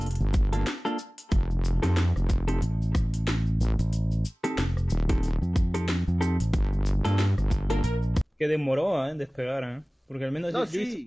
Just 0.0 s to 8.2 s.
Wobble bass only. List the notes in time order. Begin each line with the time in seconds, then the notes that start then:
0.20 G1
1.32 F1
1.84 F2
2.16 F1
3.60 A1
4.91 D#1
6.53 G1
7.05 G2
7.38 G1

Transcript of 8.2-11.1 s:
que demoró ¿eh? en despegar, ¿eh? Porque al menos No, yo, sí.